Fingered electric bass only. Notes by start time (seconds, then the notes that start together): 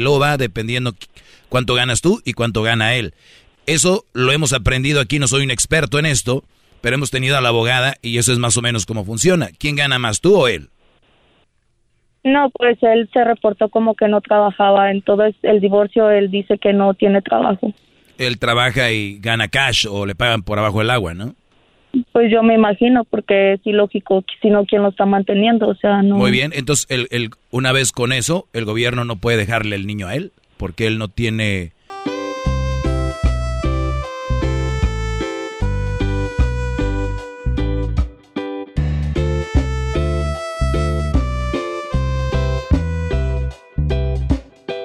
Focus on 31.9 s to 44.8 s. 32.46 C2
32.85 C2
33.25 B1
33.65 C2
34.30 B1
34.43 C2
34.83 A1
35.61 G1
36.01 G1
36.39 B1
36.81 G1
37.46 B1
37.60 A1
38.77 D2
39.17 D2
39.55 C2
39.96 D2
40.61 C2
40.75 D2
41.15 B1
41.94 C2
42.34 C2
42.72 E2
43.13 C2
43.78 D2
43.91 C2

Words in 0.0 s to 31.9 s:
Y luego va dependiendo cuánto ganas tú y cuánto gana él. Eso lo hemos aprendido aquí, no soy un experto en esto, pero hemos tenido a la abogada y eso es más o menos cómo funciona. ¿Quién gana más, tú o él? No, pues él se reportó como que no trabajaba en todo el divorcio, él dice que no tiene trabajo. Él trabaja y gana cash o le pagan por abajo del agua, ¿no? Pues yo me imagino, porque es ilógico, si no, ¿quién lo está manteniendo? O sea, no. Muy bien, entonces, el, el, una vez con eso, el gobierno no puede dejarle el niño a él, porque él no tiene,